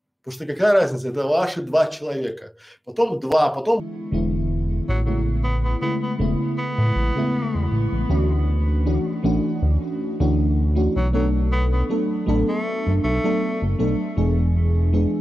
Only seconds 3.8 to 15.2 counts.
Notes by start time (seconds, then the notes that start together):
Already playing: D3 E3 G#3 B3 E4
4.11 E1 D3 E3 G#3 B3 E4
4.88 A1 F#3
5.05 C#3 F#3 G#3 A3 B3 E4
5.44 B3
5.64 B3
5.81 C#3 G#3 A3 B3 E4
6.03 B3
6.19 E1 C#3 G#3 A3 B3 E4
6.58 B3
6.78 A2
6.96 A1
7.15 C#3 G#3 A3 B3 E4
7.55 E2
7.72 A1
7.92 A1
8.09 D2 E3 A3 C#4 D4 F#4
8.85 E3 A3 C#4 D4 F#4
9.23 A1 E3 A3 C#4 D4 F#4
9.62 D2
10.20 D2 E3 A3 C#4 D4 F#4
10.75 E3 A3 C#4 D4 F#4
10.96 B1 F#3
11.13 F#3 A3 B3 D4 A4
11.52 B3
11.72 B3
11.89 F#3 A3 B3 D4 A4
12.26 A1 F#3 A3 B3 D4 A4
12.49 A3
12.87 F#1
13.04 B1 A3
13.24 F#3 A3 B3 D4 A4
13.62 F#1
13.79 B1 F#3 A3 B3 D4 A4
14.17 E1 E3 G#3 B3 D4 G#4
14.93 E3 G#3 B3 D4 G#4